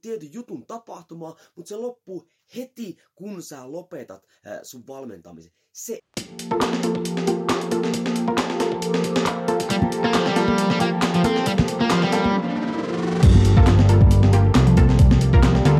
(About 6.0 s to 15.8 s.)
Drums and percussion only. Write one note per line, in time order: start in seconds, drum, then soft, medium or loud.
6.17 kick loud
6.17 closed hi-hat medium
6.39 closed hi-hat medium
6.51 kick medium
6.61 snare loud
6.61 clap loud
6.61 closed hi-hat medium
6.73 snare soft
6.83 closed hi-hat medium
6.95 kick medium
7.05 closed hi-hat medium
7.17 snare soft
7.27 closed hi-hat medium
7.49 snare loud
7.49 clap loud
7.49 closed hi-hat medium
7.61 closed hi-hat soft
7.71 kick medium
7.71 closed hi-hat medium
7.83 snare soft
7.94 kick loud
7.94 closed hi-hat medium
8.06 snare medium
8.16 closed hi-hat medium
8.28 kick medium
8.38 snare loud
8.38 clap loud
8.38 closed hi-hat medium
8.50 snare soft
8.60 snare soft
8.60 closed hi-hat medium
8.72 kick medium
8.82 closed hi-hat medium
8.94 snare medium
9.04 kick medium
9.04 closed hi-hat medium
9.16 snare loud
9.26 kick loud
9.26 clap loud
9.26 closed hi-hat medium
9.48 closed hi-hat medium
9.60 kick medium
9.60 closed hi-hat medium
9.70 kick loud
9.70 closed hi-hat medium
9.82 high conga medium
9.82 low conga medium
9.92 closed hi-hat medium
10.04 kick medium
10.14 snare loud
10.14 clap loud
10.14 closed hi-hat medium
10.26 snare soft
10.36 snare soft
10.36 closed hi-hat medium
10.48 kick medium
10.48 high conga medium
10.58 closed hi-hat medium
10.70 snare soft
10.80 closed hi-hat medium
11.02 snare loud
11.02 clap loud
11.02 closed hi-hat medium
11.14 closed hi-hat soft
11.24 kick medium
11.24 closed hi-hat medium
11.24 high conga medium
11.36 snare soft
11.46 kick loud
11.46 closed hi-hat medium
11.58 snare medium
11.58 high conga medium
11.58 low conga medium
11.68 closed hi-hat medium
11.80 kick medium
11.90 snare loud
11.90 clap loud
11.90 closed hi-hat medium
12.02 snare soft
12.12 snare soft
12.12 closed hi-hat medium
12.24 kick medium
12.24 high conga medium
13.23 kick loud
13.23 closed hi-hat medium
13.23 crash medium
13.35 high conga medium
13.35 low conga medium
13.45 closed hi-hat medium
13.57 kick medium
13.67 snare loud
13.67 clap loud
13.67 closed hi-hat medium
13.79 snare medium
13.89 closed hi-hat medium
14.01 kick medium
14.01 high conga medium
14.11 closed hi-hat medium
14.23 snare soft
14.33 closed hi-hat medium
14.55 snare loud
14.55 clap loud
14.55 closed hi-hat medium
14.67 closed hi-hat soft
14.77 kick medium
14.77 closed hi-hat medium
14.77 high conga medium
14.89 snare soft
14.99 kick loud
14.99 closed hi-hat medium
15.11 snare medium
15.11 high conga medium
15.11 low conga medium
15.21 closed hi-hat medium
15.33 kick medium
15.43 snare loud
15.43 clap loud
15.43 closed hi-hat medium
15.55 snare soft
15.65 snare soft
15.65 closed hi-hat medium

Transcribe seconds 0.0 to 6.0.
tietyn jutun tapahtumaan, mutta se loppuu heti, kun sä lopetat sun valmentamisen. Se